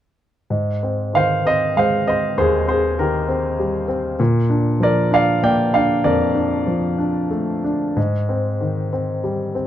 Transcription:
0.50 2.34 G#2 soft
0.83 1.44 C4 soft
1.14 2.34 D#3 soft
1.14 1.45 C5 medium
1.14 1.47 F5 medium
1.45 2.05 C4 soft
1.45 1.76 C5 medium
1.45 1.78 D#5 medium
1.76 2.96 G#3 soft
1.76 2.06 C5 medium
1.76 2.05 F5 medium
2.07 2.66 C4 soft
2.07 2.36 C5 medium
2.07 2.39 D#5 medium
2.37 4.15 D#2 medium
2.37 2.68 G#4 medium
2.37 2.67 C5 medium
2.68 3.27 C4 soft
2.68 2.98 G#4 medium
2.68 3.00 C5 medium
2.99 4.15 D#3 soft
2.99 3.86 G4 soft
2.99 3.85 A#4 medium
3.29 3.87 C4 soft
3.59 4.18 G3 soft
3.88 4.18 C4 soft
4.20 6.01 A#2 medium
4.50 5.09 D4 soft
4.80 6.01 F3 soft
4.80 5.10 A#4 medium
4.80 5.13 D5 medium
5.11 5.73 D4 soft
5.11 5.42 D5 medium
5.11 5.42 F5 medium
5.43 6.65 A#3 soft
5.43 5.73 D5 medium
5.43 5.76 G5 medium
5.74 6.33 D4 soft
5.74 6.03 D5 medium
5.74 6.06 F5 medium
6.04 7.93 F2 medium
6.04 7.29 A#4 medium
6.04 7.28 D5 medium
6.35 6.97 D4 soft
6.67 7.93 F3 soft
6.98 7.63 D4 soft
7.31 7.94 A3 soft
7.64 7.96 D4 soft
7.96 9.66 G#2 medium
8.29 8.91 C4 soft
8.61 9.66 D#3 soft
8.93 9.53 C4 soft
9.24 9.66 G3 soft
9.55 9.66 C4 soft

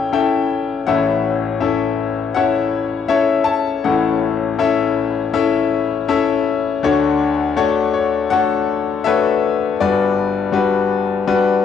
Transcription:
0.00 0.83 A1 soft
0.00 0.83 A2 soft
0.00 0.12 C#4 medium
0.00 0.13 E4 medium
0.00 0.13 A4 medium
0.00 0.88 C#5 medium
0.00 0.13 E5 medium
0.00 0.12 G5 medium
0.12 0.78 C#4 medium
0.12 0.78 E4 medium
0.12 0.78 A4 medium
0.12 0.79 E5 medium
0.12 0.89 G5 medium
0.87 3.80 A1 medium
0.87 3.80 A2 medium
0.87 1.53 C#4 medium
0.87 1.53 E4 soft
0.87 1.53 A4 medium
0.87 2.32 C#5 medium
0.87 1.53 E5 medium
0.87 1.63 F#5 medium
1.61 2.27 C#4 medium
1.61 2.27 E4 medium
1.61 2.27 A4 medium
1.61 2.31 E5 medium
2.35 3.02 C#4 medium
2.35 3.02 E4 medium
2.35 3.02 A4 medium
2.35 3.08 C#5 medium
2.35 3.02 E5 medium
2.35 3.12 F#5 medium
3.08 3.75 C#4 medium
3.08 3.75 E4 medium
3.08 3.75 A4 medium
3.08 3.43 C#5 medium
3.08 3.47 E5 medium
3.44 6.03 C#5 medium
3.44 6.02 A5 medium
3.84 6.78 A1 medium
3.84 6.78 A2 medium
3.84 4.50 C#4 medium
3.84 4.50 E4 medium
3.84 4.50 A4 medium
3.84 4.50 F#5 medium
4.58 5.25 C#4 medium
4.58 5.24 E4 medium
4.58 5.24 A4 medium
4.58 5.25 E5 medium
5.33 5.99 C#4 medium
5.33 6.00 E4 medium
5.33 5.99 A4 medium
5.33 5.99 E5 medium
6.08 6.74 C#4 medium
6.08 6.74 E4 medium
6.08 6.74 A4 medium
6.08 6.74 E5 medium
6.83 9.77 D2 medium
6.83 9.76 D3 medium
6.83 7.49 A3 medium
6.83 7.49 D4 medium
6.83 7.49 F#4 medium
6.83 7.49 C#5 medium
7.57 8.23 A3 medium
7.57 8.23 D4 medium
7.57 8.23 F#4 medium
7.57 7.92 C#5 medium
7.94 8.32 C#5 medium
8.30 8.97 A3 medium
8.30 8.97 D4 medium
8.30 8.98 F#4 medium
8.30 8.97 A4 medium
8.30 9.05 C#5 medium
8.30 9.07 F#5 medium
9.04 9.72 A3 medium
9.04 9.72 D4 medium
9.04 9.72 F#4 medium
9.04 9.76 A4 medium
9.04 9.72 B4 medium
9.04 9.76 C#5 medium
9.04 9.75 E5 medium
9.80 11.65 G1 medium
9.80 11.65 G2 medium
9.80 10.46 G3 medium
9.80 10.46 D4 medium
9.80 10.52 F#4 medium
9.80 10.46 B4 medium
9.80 10.87 D5 medium
10.52 11.19 G3 medium
10.52 11.19 D4 medium
10.52 11.19 F#4 medium
10.52 11.19 B4 medium
11.27 11.65 G3 medium
11.27 11.65 D4 medium
11.27 11.65 F#4 medium
11.27 11.65 B4 medium

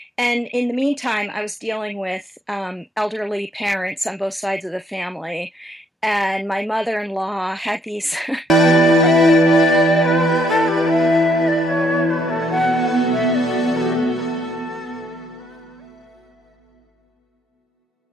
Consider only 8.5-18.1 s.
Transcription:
8.50 17.55 E3 medium
8.50 12.23 E4 medium
8.50 12.65 B4 medium
8.50 9.05 D5 medium
8.50 10.88 G5 medium
8.50 12.33 A5 medium
9.03 9.24 E5 medium
9.03 9.08 F#5 medium
9.24 9.30 E5 loud
9.29 10.07 D5 loud
10.05 10.46 B4 medium
10.48 10.69 A4 medium
10.68 10.89 G4 medium
10.87 17.45 B3 medium
10.87 11.49 E5 medium
11.18 17.45 F#4 medium
11.30 17.45 A4 medium
11.48 11.70 D5 medium
11.68 12.11 C#5 medium
12.10 12.31 B4 medium
12.30 12.50 A4 medium
12.51 12.84 F#5 loud
13.13 13.36 E5 medium
13.34 13.77 D5 medium
13.76 13.82 A4 medium
13.81 13.98 G4 medium
13.81 17.44 E5 medium
13.96 14.15 F#4 medium
14.16 14.21 B4 medium
14.20 15.41 A4 medium
15.39 15.81 B4 medium
15.80 17.04 E5 medium

